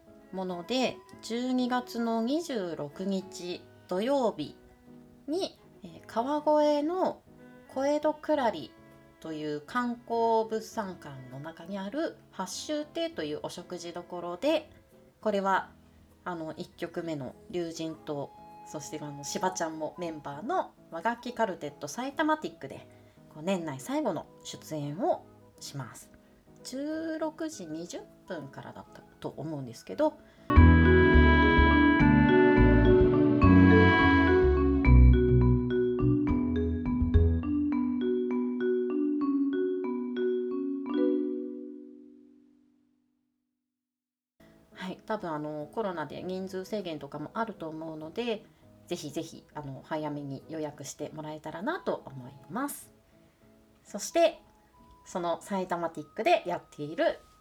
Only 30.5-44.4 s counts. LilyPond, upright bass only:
\new Staff \with { instrumentName = "Upright bass" } { \clef bass \time 5/8 \key b \dorian \tempo 4 = 104 e,4 d,8. d,8. | d,8 r8 a,,8. d8 r16 | fis,4 e,8. cis,8. | b,,8 r16 b,,8 r8. b,,16 r16 |
e,4 d,16 e,16 e,8 r8 | r2 r8 | r2 r8 | r2 r8 |
r2 r8 | }